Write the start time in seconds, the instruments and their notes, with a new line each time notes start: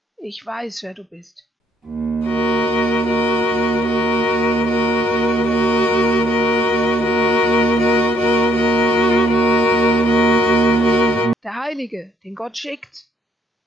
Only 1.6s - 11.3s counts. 1.87 cello D#2
2.27 viola F#4, violin A#4 D#5
2.68 cello D#2
3.07 viola F#4, violin A#4 D#5
3.48 cello D#2
3.86 viola F#4, violin A#4 D#5
4.27 cello D#2
4.67 viola F#4, violin A#4 D#5
5.07 cello D#2
5.48 viola F#4, violin A#4 D#5
5.89 cello D#2
6.28 viola F#4, violin A#4 D#5
6.67 cello D#2
7.03 viola F#4, violin A#4 D#5
7.40 cello D#2
7.79 viola F#4, violin A#4 D#5
8.17 cello D#2, viola F#4, violin A#4 D#5
8.56 viola F#4, violin A#4 D#5
8.93 cello D#2
9.31 viola F#4, violin A#4 D#5
9.69 cello D#2
10.07 viola F#4, violin A#4 D#5
10.43 cello D#2
10.82 viola F#4, violin A#4 D#5
11.19 cello A#2